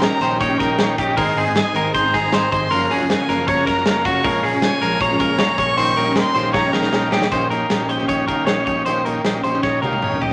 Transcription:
Already playing: A#2 D#3 G3 A#3 C#4 D#4 G4 A#4
0.02 C#4 D#4 G4 A#4 A#5, snare, hi-hat pedal, open hi-hat
0.21 A#1 A#2 D#3 A#3 C#4 D#4 G4 A#4 C5, hi-hat pedal, open hi-hat
0.40 A#1 C#4 D#4 G4 A#4 C#5 G5, kick, hi-hat pedal, open hi-hat
0.49 A#2 D#3 A#3 C#4 G4
0.59 A#1 C#4 D#4 G4 A#4, kick, snare, hi-hat pedal, open hi-hat
0.78 A#1 D#3 A#3 C#4 D#4 G4 C#5, snare, hi-hat pedal, open hi-hat
0.98 A#1 C#4 D#4 G4 A#4, kick, hi-hat pedal, open hi-hat
1.16 G#1 G#2 D#3 G#3 C4 D#4 G#4 A#4 C5, kick, hi-hat pedal, open hi-hat
1.36 G#1 C4 D#4 G#4 C5, hi-hat pedal, open hi-hat
1.47 G#2 D#3 G#3 C4 D#4
1.55 C4 D#4 G#4 D#5 G#5, snare, hi-hat pedal, open hi-hat
1.74 G#1 G#2 D#3 G#3 C4 D#4 G#4 A#4 C5, hi-hat pedal, open hi-hat
1.94 G#1 C4 D#4 G#4 C5 A#5, kick, hi-hat pedal, open hi-hat
2.03 G#2 D#3 G#3 C4 D#4
2.13 G#1 C4 D#4 G#4 C5, kick, snare, hi-hat pedal, open hi-hat
2.32 G#1 D#3 G#3 C4 D#4 G#4 C5, snare, hi-hat pedal, open hi-hat
2.51 G#1 C4 D#4 G#4 A#4 C5 C6, kick, hi-hat pedal, open hi-hat
2.70 F#1 F#2 C#3 F3 A#3 C#4 F4 F#4 G#4 A#4, hi-hat pedal, open hi-hat
2.89 F#1 C#4 F4 F#4 G#4 A#4, hi-hat pedal, open hi-hat
2.99 F#2 C#3 F3 A#3 C#4
3.09 C#4 F4 F#4 A#4 G#5, snare, hi-hat pedal, open hi-hat
3.28 F#1 F#2 C#3 F3 A#3 C#4 F4 F#4 A#4 C5, hi-hat pedal, open hi-hat
3.48 F#1 C#4 F4 F#4 A#4 C#5 A#5, kick, hi-hat pedal, open hi-hat
3.57 F#2 C#3 F3 A#3 C#4
3.67 F#1 C#4 F4 F#4 A#4, kick, snare, hi-hat pedal, open hi-hat
3.86 F#1 C#3 F3 A#3 C#4 F4 F#4 A#4, snare, hi-hat pedal, open hi-hat
4.05 F#1 C#4 F4 F#4 A#4 C#6, kick, hi-hat pedal, open hi-hat
4.23 A#1 A#2 F3 G#3 A#3 C#4 F4 G#4 A#4, kick, hi-hat pedal, open hi-hat
4.43 A#1 C#4 F4 G#4 A#4, hi-hat pedal, open hi-hat
4.54 A#2 F3 G#3 C#4
4.62 C#4 F4 G#4 C#5 G#5, snare, hi-hat pedal, open hi-hat
4.81 A#1 A#2 F3 G#3 C#4 F4 G#4 A#4, hi-hat pedal, open hi-hat
5.00 A#1 C#4 F4 G#4 C5 C#5 A#5, kick, hi-hat pedal, open hi-hat
5.11 A#2 F3 G#3 C#4
5.20 A#1 C#4 F4 G#4 A#4 C#5, kick, snare, hi-hat pedal, open hi-hat
5.38 A#1 A#2 F3 G#3 C#4 F4 G#4 A#4 C#5, snare, hi-hat pedal, open hi-hat
5.58 A#1 C#4 F4 G#4 A#4 C#5 C#6, kick, hi-hat pedal, open hi-hat
5.76 A#1 A#2 D#3 G3 A#3 C#4 D#4 G4 A#4 C5, hi-hat pedal, open hi-hat
5.96 A#1 C#4 D#4 G4 A#4, hi-hat pedal, open hi-hat
6.07 A#2 D#3 A#3 C#4 G4
6.16 C#4 D#4 G4 A#4 C6, snare, hi-hat pedal, open hi-hat
6.34 A#1 A#2 D#3 A#3 C#4 D#4 G4 A#4 C5, hi-hat pedal, open hi-hat
6.53 A#1 C#4 D#4 G4 A#4 C#5 A#5, kick, snare
6.64 A#2 D#3 A#3 C#4 G4
6.72 A#1 C#4 D#4 G4 A#4, snare
6.83 snare
6.91 A#1 D#3 A#3 C#4 D#4 G4 A#4, snare
6.95 G4
7.10 A#1 C#4 D#4 G4 A#4, snare
7.22 snare
7.31 A#1 A#2 D#3 A#3 C#4 D#4 G4 C5, kick, closed hi-hat
7.50 D#3 A#3 C#4 D#4 G4 A#4, closed hi-hat
7.70 A#1 C#4 D#4 G4, snare, closed hi-hat
7.81 A#3 C#4 G4
7.89 A#1 C#4 D#4 G4 C5, closed hi-hat
8.00 A#2 D#3 A#3 C#4 G4
8.08 A#1 C#4 D#4 G4 C#5, kick, closed hi-hat
8.27 C2 A#2 D#3 A#3 C#4 D#4 G4 A#4, kick, closed hi-hat
8.46 A#1 C#4 D#4 G4 C#5, snare, closed hi-hat
8.57 A#3 C#4 G4
8.66 A#1 C#4 D#4 G4 C#5, kick, closed hi-hat
8.86 A#1 A#2 D#3 A#3 C#4 D#4 G4 C5, closed hi-hat
9.05 D#3 A#3 C#4 D#4 G4 A#4, closed hi-hat
9.25 A#1 C#4 D#4 G4, snare, closed hi-hat
9.36 A#3 C#4 G4
9.44 A#1 C#4 D#4 G4 C5, closed hi-hat
9.54 A#2 D#3 A#3 C#4 G4
9.63 A#1 C#4 D#4 A#4 C#5, kick, snare
9.82 C2 A#2 D#3 A#3 C#4 D#4 G4 A#4, high tom
9.93 high tom
10.02 A#1 C#4 D#4 G4 C#5, mid tom
10.12 A#3 C#4 G4, mid tom
10.21 A#1 C#4 D#4 G4 D#5, floor tom

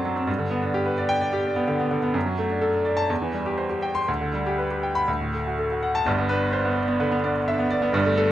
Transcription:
Already playing: F#2 F#3 C4 D4 A4 C5 D5 A5
0.05 F#3
0.16 C4
0.27 G2
0.38 D3
0.51 B3
0.62 D4
0.74 G4
0.86 B4
0.98 D5
1.09 G5
1.21 D5
1.33 G4
1.44 D4
1.56 B3
1.68 D3
1.80 B3
1.91 D3
2.03 B3
2.14 F#2
2.26 F#3
2.38 A3
2.50 D4
2.61 A4
2.73 D4
2.85 D5
2.97 A5
3.10 E2
3.22 E3
3.33 G3
3.46 G4
3.58 C5
3.70 G4
3.82 G5
3.95 C6
4.08 D2
4.21 D3
4.33 G3
4.47 G4
4.58 B4
4.71 G4
4.83 G5
4.95 B5
5.08 D2
5.20 A2
5.34 A3
5.47 F#4
5.59 A4
5.71 F#4
5.83 F#5
5.95 A5
6.06 G1 G2 D5
6.18 B3
6.29 D4 B4
6.53 D4 C5
6.65 B3
6.75 D5
6.88 B3
7.00 D3 B4
7.11 B3
7.24 D4 D5
7.48 D4 E5
7.59 B3
7.71 D5
7.82 B3
7.93 G1 G2 D5
8.06 A3
8.18 D4 A4

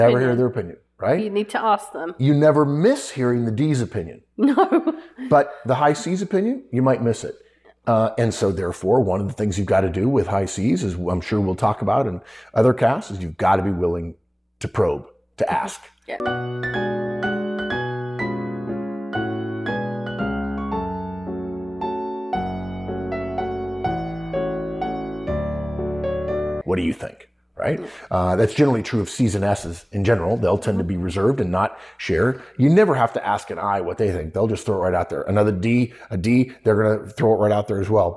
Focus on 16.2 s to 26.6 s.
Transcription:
16.26 B2 F#5 F#6
16.63 A6
16.74 G#3 D4 F#4 G#5 G#6
17.23 G#3 D4 F#4 F#5 F#6
17.59 F#6
17.70 B2 G#5 G#6
18.19 G#3 C#4 F4 B5 B6
18.68 G#3 C#4 F4
19.13 A2 A3 C#4 F#4 F#5 F#6
19.66 B2 G#3 D4 B4 G#5 G#6
20.06 F#6
20.18 C#2 G#3 C#4 G#4 F5 F6
20.58 C#6
20.71 F#2 A4 A5
21.27 A3 C#4 F#4
21.81 A3 C#4 F#4 A5
22.33 F#1 F#2 F#5
22.88 A3 C#4 F#4
23.12 E5
23.38 A3 C#4 F#4 F#5
23.84 A1 A2 F#5
24.33 A3 C#4 F#4 C#5
24.81 A3 C#4 F#4 F#5
25.27 D1 D2 D5
25.78 A3 D4 F#4
26.03 C#5
26.28 A3 D4 F#4 D5

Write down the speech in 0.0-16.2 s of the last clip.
never opinion. hear their opinion right? You need to ask them. You never miss hearing the D's opinion. No. but the high C's opinion, you might miss it. Uh, and so, therefore, one of the things you've got to do with high C's, is I'm sure we'll talk about in other casts, is you've got to be willing to probe, to ask, yeah.